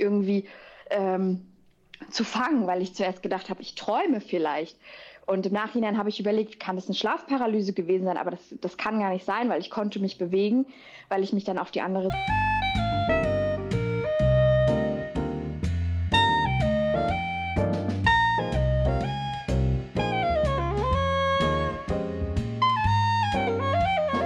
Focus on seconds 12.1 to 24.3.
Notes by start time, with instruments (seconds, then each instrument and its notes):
12.12 soprano saxophone G5, ride
12.27 upright bass G1, soprano saxophone A5, ride
12.62 soprano saxophone G5
12.75 upright bass A1, soprano saxophone F5, hi-hat pedal, ride
12.91 upright bass G1
13.07 upright bass D#1, grand piano D3 G3 C4 F4 A#4, soprano saxophone E5
13.23 upright bass G1, soprano saxophone D#5, ride
13.57 soprano saxophone G4
13.71 upright bass A#1, soprano saxophone A#4, hi-hat pedal, ride
14.05 soprano saxophone D#5, muted upright bass stroke
14.19 upright bass C2, ride
14.67 upright bass D2, grand piano D3 G3 C4 F4 A#4, hi-hat pedal, ride
15.00 muted upright bass stroke
15.15 upright bass D#2, grand piano D3 G3 C4 F4 A#4, ride
15.63 upright bass F2, hi-hat pedal, ride
16.12 upright bass G2, grand piano D3 G3 C4 F4 A#4, soprano saxophone A#5, ride
16.27 upright bass D#2
16.44 upright bass C2, soprano saxophone G5
16.60 upright bass D2, soprano saxophone D#5, hi-hat pedal, ride
16.94 grand piano F3 A#3 D#4 A4 D5, soprano saxophone F5
17.08 upright bass F2, soprano saxophone G5, ride
17.56 upright bass G2, grand piano F3 A#3 D#4 A4 D5, hi-hat pedal, high tom
17.72 snare
17.88 snare
18.04 upright bass A#1, soprano saxophone A#5, kick, crash
18.38 grand piano F3 A#3 D#4 G#4 C5, soprano saxophone G#5
18.52 upright bass C2, soprano saxophone D#5, hi-hat pedal, ride
18.85 grand piano G3 C4 F4 A#4 C#5, soprano saxophone F5, kick, ride
19.00 upright bass C#2, soprano saxophone G#5, ride
19.33 muted upright bass stroke, ride
19.48 upright bass C2, grand piano G3 C4 F4 A#4 C#5, hi-hat pedal, ride
19.95 upright bass A#1, grand piano F3 A#3 D#4 G#4 C5, ride
19.99 soprano saxophone G#5
20.12 soprano saxophone G5
20.23 soprano saxophone F5
20.29 muted upright bass stroke, kick
20.36 soprano saxophone D#5
20.43 upright bass C#2, soprano saxophone C#5, hi-hat pedal, ride
20.59 soprano saxophone F4
20.72 soprano saxophone G#4
20.77 snare, ride
20.83 soprano saxophone C5
20.91 upright bass F2, ride
20.95 soprano saxophone C#5
21.40 upright bass D#2, grand piano F3 A#3 D#4 G#4 D#5, hi-hat pedal, ride
21.73 muted upright bass stroke
21.88 upright bass F2, grand piano G#3 C#4 G4 C5 D#5, ride
22.21 kick
22.36 upright bass A#2, hi-hat pedal, ride
22.62 soprano saxophone C6
22.69 ride
22.76 soprano saxophone A5
22.84 upright bass G#2, soprano saxophone A#5, ride
23.23 soprano saxophone G#5
23.32 upright bass G2, grand piano G3 C4 F4 A#4 C#5, hi-hat pedal, ride
23.36 soprano saxophone G5
23.48 soprano saxophone A#4
23.60 soprano saxophone C#5
23.74 soprano saxophone F5
23.80 upright bass F2, ride
23.86 soprano saxophone G5
23.97 soprano saxophone D#5
24.08 soprano saxophone C#5
24.13 grand piano C3 G3 F4 A#4 C#5, snare
24.21 soprano saxophone F5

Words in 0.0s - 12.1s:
irgendwie ähm, zu fangen, weil ich zuerst gedacht habe, ich träume vielleicht. Und im Nachhinein habe ich überlegt, kann das eine Schlafparalyse gewesen sein, aber das, das kann gar nicht sein, weil ich konnte mich bewegen, weil ich mich dann auf die andere